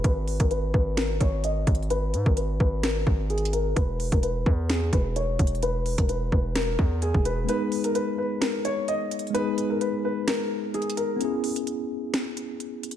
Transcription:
0.04 0.39 G#1 loud
0.04 0.38 B4 loud
0.04 kick loud
0.04 closed hi-hat medium
0.28 closed hi-hat soft
0.28 open hi-hat medium
0.40 0.73 G#1 loud
0.40 0.50 A#4 medium
0.40 kick loud
0.40 closed hi-hat medium
0.51 0.73 B4 medium
0.51 closed hi-hat medium
0.74 1.19 G#1 loud
0.74 0.96 B4 medium
0.74 kick medium
0.97 1.19 A#4 medium
0.97 snare loud
0.97 closed hi-hat medium
1.21 1.65 G#1 loud
1.21 1.42 C#5 medium
1.21 kick medium
1.21 closed hi-hat medium
1.44 1.88 D#5 medium
1.44 closed hi-hat medium
1.67 2.15 G#1 loud
1.67 kick loud
1.67 closed hi-hat medium
1.75 closed hi-hat medium
1.83 closed hi-hat soft
1.90 2.24 B4 loud
1.90 closed hi-hat medium
2.14 2.25 G#2 loud
2.14 closed hi-hat medium
2.26 2.59 G#1 loud
2.26 2.36 A#4 medium
2.26 kick medium
2.37 2.58 B4 medium
2.37 closed hi-hat medium
2.60 3.05 G#1 loud
2.60 2.82 B4 medium
2.60 kick medium
2.83 3.27 A#4 medium
2.83 snare loud
2.83 closed hi-hat medium
3.07 3.74 G#1 loud
3.07 kick medium
3.30 3.52 G#4 medium
3.30 closed hi-hat soft
3.38 closed hi-hat medium
3.45 closed hi-hat medium
3.53 3.75 A#4 medium
3.53 closed hi-hat medium
3.76 4.11 E1 loud
3.76 4.10 B4 loud
3.76 kick loud
3.76 closed hi-hat medium
4.00 closed hi-hat soft
4.00 open hi-hat medium
4.12 4.45 E1 loud
4.12 4.22 A#4 medium
4.12 kick loud
4.12 closed hi-hat medium
4.23 4.45 B4 medium
4.23 closed hi-hat medium
4.46 4.91 E2 loud
4.46 4.68 B4 medium
4.46 kick medium
4.69 4.91 G#4 medium
4.69 snare loud
4.69 closed hi-hat medium
4.93 5.37 E1 loud
4.93 5.15 B4 medium
4.93 kick medium
4.93 closed hi-hat medium
5.16 5.60 C#5 medium
5.16 closed hi-hat medium
5.39 5.96 E1 loud
5.39 kick loud
5.39 closed hi-hat medium
5.47 closed hi-hat medium
5.55 closed hi-hat soft
5.63 5.96 B4 loud
5.63 closed hi-hat medium
5.86 closed hi-hat soft
5.86 open hi-hat medium
5.98 6.31 E1 loud
5.98 6.08 A#4 medium
5.98 kick medium
5.98 closed hi-hat medium
6.09 6.31 B4 medium
6.09 closed hi-hat medium
6.32 6.77 E1 loud
6.32 6.54 B4 medium
6.32 kick medium
6.55 6.99 A#4 medium
6.55 snare loud
6.55 closed hi-hat medium
6.79 7.13 E2 loud
6.79 kick medium
7.02 7.24 G#4 medium
7.02 closed hi-hat medium
7.14 7.47 E1 loud
7.14 kick medium
7.25 7.47 B4 medium
7.25 closed hi-hat medium
7.44 9.29 G#3 medium
7.44 9.30 B3 medium
7.49 9.32 D#4 medium
7.49 9.33 G#4 medium
7.49 7.82 B4 loud
7.49 closed hi-hat medium
7.72 closed hi-hat soft
7.72 open hi-hat medium
7.84 7.94 A#4 medium
7.84 closed hi-hat medium
7.95 8.17 B4 medium
7.95 closed hi-hat medium
8.18 8.40 B4 medium
8.41 8.63 A#4 medium
8.41 snare loud
8.41 closed hi-hat medium
8.65 8.87 C#5 medium
8.65 closed hi-hat medium
8.88 9.32 D#5 medium
8.88 closed hi-hat medium
9.11 closed hi-hat medium
9.19 closed hi-hat medium
9.27 11.15 G#3 medium
9.27 closed hi-hat soft
9.33 11.15 B3 medium
9.33 11.18 D#4 medium
9.33 9.68 B4 loud
9.33 closed hi-hat medium
9.39 11.19 G#4 medium
9.58 closed hi-hat medium
9.70 9.80 A#4 medium
9.81 10.03 B4 medium
9.81 closed hi-hat medium
10.05 10.26 B4 medium
10.28 10.71 A#4 medium
10.28 snare loud
10.28 closed hi-hat medium
10.74 10.96 G#4 medium
10.74 closed hi-hat soft
10.82 closed hi-hat medium
10.90 closed hi-hat medium
10.97 11.19 A#4 medium
10.97 closed hi-hat medium
11.16 12.97 B3 medium
11.16 12.97 C#4 medium
11.21 12.97 E4 medium
11.21 12.97 G#4 medium
11.21 closed hi-hat medium
11.44 closed hi-hat soft
11.44 open hi-hat medium
11.56 closed hi-hat medium
11.67 closed hi-hat medium
12.14 snare loud
12.14 closed hi-hat medium
12.37 closed hi-hat medium
12.60 closed hi-hat medium
12.83 closed hi-hat medium
12.91 closed hi-hat medium

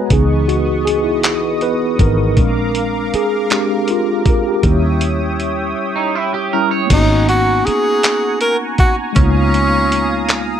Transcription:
0.00 0.12 G#3 soft
0.00 0.12 B3 soft
0.00 0.12 F#4 medium
0.00 0.12 B4 medium
0.00 0.13 C#5 loud
0.00 0.12 D#5 loud
0.09 1.95 C#2 medium
0.09 0.61 E3 soft
0.09 2.34 B3 medium
0.09 0.61 B3 soft
0.09 0.62 D#4 soft
0.09 0.50 G#4 medium
0.09 2.34 D#5 medium
0.09 2.34 C#6 medium
0.09 2.34 D#6 medium
0.09 kick loud
0.09 closed hi-hat medium
0.48 0.87 F#4 medium
0.48 closed hi-hat medium
0.85 1.05 G#4 medium
0.85 closed hi-hat medium
1.04 1.39 E4 medium
1.23 clap loud
1.23 closed hi-hat medium
1.61 1.79 B4 medium
1.61 closed hi-hat soft
1.99 2.38 G#1 medium
1.99 2.33 E3 soft
1.99 2.34 B3 soft
1.99 2.34 D#4 soft
1.99 3.17 A#4 medium
1.99 kick medium
1.99 closed hi-hat medium
2.37 3.09 A#1 medium
2.37 3.46 G#3 medium
2.37 3.46 C4 soft
2.37 3.47 D4 medium
2.37 4.61 A#4 medium
2.37 4.61 F5 medium
2.37 4.61 A#5 medium
2.37 4.61 D6 medium
2.37 kick medium
2.37 closed hi-hat medium
2.75 closed hi-hat medium
3.14 3.52 G#4 medium
3.14 muted fingered electric bass stroke soft
3.14 closed hi-hat medium
3.50 3.84 G#3 medium
3.50 3.85 C4 soft
3.50 3.85 D4 medium
3.50 3.90 G4 medium
3.50 clap loud
3.50 closed hi-hat medium
3.88 4.28 F4 medium
3.88 closed hi-hat medium
4.26 4.47 A#4 medium
4.26 kick medium
4.26 closed hi-hat medium
4.48 4.81 G4 medium
4.62 5.73 D#2 loud
4.62 5.14 G3 medium
4.62 6.87 C#5 medium
4.62 6.87 E5 medium
4.62 6.87 G5 medium
4.62 6.87 D#6 medium
4.62 kick medium
4.62 closed hi-hat medium
4.66 5.15 C#4 soft
4.66 5.15 E4 medium
5.01 closed hi-hat medium
5.40 closed hi-hat soft
5.96 6.15 D#4 medium
6.15 6.33 E4 medium
6.34 6.51 G4 medium
6.53 6.87 G3 soft
6.53 6.87 C#4 soft
6.53 6.87 E4 medium
6.53 6.70 A#4 medium
6.71 7.07 C#5 medium
6.86 9.10 A#3 medium
6.86 9.12 B3 medium
6.86 10.59 G#5 medium
6.86 9.14 C#6 medium
6.86 crash loud
6.90 7.62 G#1 loud
6.90 9.13 C#4 soft
6.90 9.14 D#4 medium
6.90 7.27 D#4 loud
6.90 9.14 F#5 medium
6.90 10.59 A#5 medium
6.90 kick loud
6.90 closed hi-hat medium
6.96 9.15 F#4 medium
7.29 7.67 F#4 loud
7.29 closed hi-hat medium
7.66 8.40 G#4 loud
7.66 muted fingered electric bass stroke soft
7.66 closed hi-hat medium
8.03 clap loud
8.03 closed hi-hat medium
8.41 8.57 A#4 loud
8.41 closed hi-hat medium
8.78 8.96 F#4 medium
8.78 kick medium
8.78 closed hi-hat medium
9.13 10.59 G#3 medium
9.13 10.59 A#3 medium
9.13 10.59 C#4 loud
9.13 10.59 F5 medium
9.13 10.59 D#6 loud
9.13 kick loud
9.13 closed hi-hat medium
9.17 10.59 C#2 loud
9.17 10.59 B3 medium
9.17 10.59 D#4 medium
9.22 10.59 F4 medium
9.54 closed hi-hat medium
9.92 closed hi-hat medium
10.29 clap loud
10.29 closed hi-hat medium

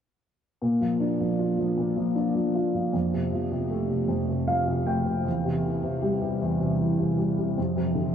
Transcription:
0.62 1.76 A#2 soft
0.81 1.19 F3 soft
1.00 2.14 D4 soft
1.20 1.57 F3 soft
1.39 2.53 F4 soft
1.59 1.95 F3 soft
1.77 2.90 A#2 soft
1.96 2.33 F3 soft
2.16 2.91 D4 soft
2.35 2.73 F3 soft
2.55 2.92 F4 soft
2.74 2.93 F3 soft
2.93 4.07 F2 soft
3.13 3.50 C3 soft
3.32 4.46 F3 soft
3.51 3.87 C3 soft
3.70 4.85 A3 soft
3.89 4.27 C3 soft
4.08 5.21 F2 soft
4.28 4.65 C3 soft
4.47 5.23 F3 soft
4.47 4.84 F5 medium
4.67 5.04 C3 soft
4.87 5.24 A3 soft
4.87 5.23 G5 medium
5.05 5.24 C3 soft
5.24 6.40 E2 medium
5.44 5.82 C3 soft
5.64 6.79 E3 soft
5.84 6.20 C3 soft
6.02 7.17 G3 soft
6.21 6.59 C3 soft
6.41 7.54 E2 medium
6.60 6.97 C3 soft
6.80 7.55 E3 soft
6.99 7.36 C3 soft
7.18 7.56 G3 soft
7.38 7.57 C3 soft
7.58 8.15 F2 soft
7.76 8.12 C3 soft
7.95 8.15 D3 soft

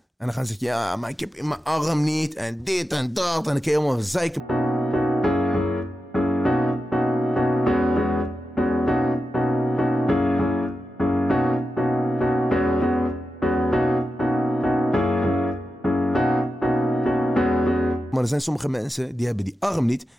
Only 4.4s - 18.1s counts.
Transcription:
4.49 4.90 B2 medium
4.49 4.90 A#3 medium
4.49 4.90 C#4 medium
4.49 4.90 D#4 medium
4.49 4.90 F#4 medium
4.93 5.22 B2 medium
4.93 5.22 A#3 medium
4.93 5.22 C#4 medium
4.93 5.22 D#4 medium
4.93 5.22 F#4 medium
5.24 5.52 F#2 medium
5.24 5.52 A#3 medium
5.24 5.52 C#4 medium
5.24 5.52 E4 medium
5.24 5.52 G#4 loud
5.54 5.77 F#2 medium
5.54 5.77 A#3 medium
5.54 5.77 C#4 medium
5.54 5.77 E4 medium
5.54 5.77 G#4 medium
6.14 6.43 F#2 medium
6.14 6.43 A#3 medium
6.14 6.43 C#4 medium
6.14 6.43 E4 medium
6.14 6.43 G#4 medium
6.45 6.68 B2 medium
6.45 6.68 A#3 medium
6.45 6.68 C#4 medium
6.45 6.68 D#4 medium
6.45 6.68 F#4 medium
6.92 7.33 B2 medium
6.92 7.33 A#3 medium
6.92 7.33 C#4 medium
6.92 7.33 D#4 medium
6.92 7.33 F#4 medium
7.36 7.64 B2 medium
7.36 7.64 A#3 medium
7.36 7.64 C#4 medium
7.36 7.64 D#4 medium
7.36 7.64 F#4 medium
7.66 7.95 E2 medium
7.66 7.95 G#3 medium
7.66 7.95 B3 medium
7.66 7.95 C#4 medium
7.66 7.95 F#4 loud
7.96 8.19 E2 medium
7.96 8.19 G#3 medium
7.96 8.19 B3 medium
7.96 8.20 C#4 medium
7.96 8.20 F#4 medium
8.57 8.85 E2 medium
8.57 8.85 G#3 medium
8.57 8.86 B3 medium
8.57 8.86 C#4 medium
8.57 8.86 F#4 medium
8.87 9.10 B2 medium
8.87 9.10 A#3 medium
8.87 9.10 C#4 medium
8.87 9.10 D#4 medium
8.87 9.11 F#4 loud
9.34 9.75 B2 medium
9.34 9.75 A#3 medium
9.34 9.75 C#4 medium
9.34 9.75 D#4 medium
9.34 9.75 F#4 medium
9.78 10.07 B2 medium
9.78 10.07 A#3 medium
9.78 10.07 C#4 medium
9.78 10.07 D#4 medium
9.78 10.07 F#4 medium
10.09 10.37 F#2 medium
10.09 10.37 A#3 medium
10.09 10.37 C#4 medium
10.09 10.37 E4 medium
10.09 10.37 G#4 loud
10.39 10.62 F#2 medium
10.39 10.62 A#3 medium
10.39 10.62 C#4 medium
10.39 10.62 E4 medium
10.39 10.62 G#4 medium
11.00 11.28 F#2 medium
11.00 11.28 A#3 medium
11.00 11.28 C#4 medium
11.00 11.28 E4 medium
11.00 11.28 G#4 medium
11.30 11.53 B2 medium
11.30 11.53 A#3 medium
11.30 11.53 C#4 medium
11.30 11.53 D#4 medium
11.30 11.53 F#4 loud
11.77 12.18 B2 medium
11.77 12.18 A#3 medium
11.77 12.18 C#4 medium
11.77 12.18 D#4 medium
11.77 12.18 F#4 medium
12.21 12.49 B2 medium
12.21 12.49 A#3 medium
12.21 12.49 C#4 medium
12.21 12.49 D#4 medium
12.21 12.49 F#4 medium
12.51 12.79 E2 loud
12.51 12.80 G#3 medium
12.51 12.79 B3 medium
12.51 12.80 C#4 medium
12.51 12.80 F#4 loud
12.82 13.04 E2 medium
12.82 13.04 G#3 medium
12.82 13.05 B3 medium
12.82 13.05 C#4 medium
12.82 13.05 F#4 medium
13.42 13.70 E2 medium
13.42 13.70 G#3 medium
13.42 13.70 B3 medium
13.42 13.70 C#4 medium
13.42 13.71 F#4 medium
13.72 13.95 B2 medium
13.72 13.95 A#3 medium
13.72 13.95 C#4 medium
13.72 13.95 D#4 medium
13.72 13.96 F#4 loud
14.19 14.60 B2 medium
14.19 14.60 A#3 medium
14.19 14.60 C#4 medium
14.19 14.60 D#4 medium
14.19 14.60 F#4 medium
14.63 14.91 B2 medium
14.63 14.92 A#3 medium
14.63 14.92 C#4 medium
14.63 14.92 D#4 medium
14.63 14.92 F#4 medium
14.94 15.22 F#2 medium
14.94 15.22 A#3 medium
14.94 15.22 C#4 medium
14.94 15.22 E4 medium
14.94 15.22 G#4 loud
15.24 15.47 F#2 medium
15.24 15.47 A#3 medium
15.24 15.47 C#4 medium
15.24 15.47 E4 medium
15.24 15.47 G#4 medium
15.84 16.13 F#2 medium
15.84 16.13 A#3 medium
15.84 16.13 C#4 medium
15.84 16.13 E4 medium
15.84 16.13 G#4 medium
16.15 16.38 B2 medium
16.15 16.38 A#3 medium
16.15 16.38 C#4 medium
16.15 16.38 D#4 medium
16.15 16.38 F#4 loud
16.62 17.02 B2 medium
16.62 17.03 A#3 medium
16.62 17.03 C#4 medium
16.62 17.03 D#4 medium
16.62 17.03 F#4 medium
17.05 17.34 B2 medium
17.05 17.34 A#3 medium
17.05 17.34 C#4 medium
17.05 17.34 D#4 medium
17.05 17.34 F#4 medium
17.36 17.64 E2 medium
17.36 17.64 G#3 medium
17.36 17.64 B3 medium
17.36 17.65 C#4 medium
17.36 17.65 F#4 loud
17.66 17.89 E2 medium
17.66 17.89 G#3 medium
17.66 17.89 B3 medium
17.66 17.89 C#4 medium
17.66 17.89 F#4 medium

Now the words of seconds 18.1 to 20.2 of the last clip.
Maar er zijn sommige mensen die hebben die arm niet.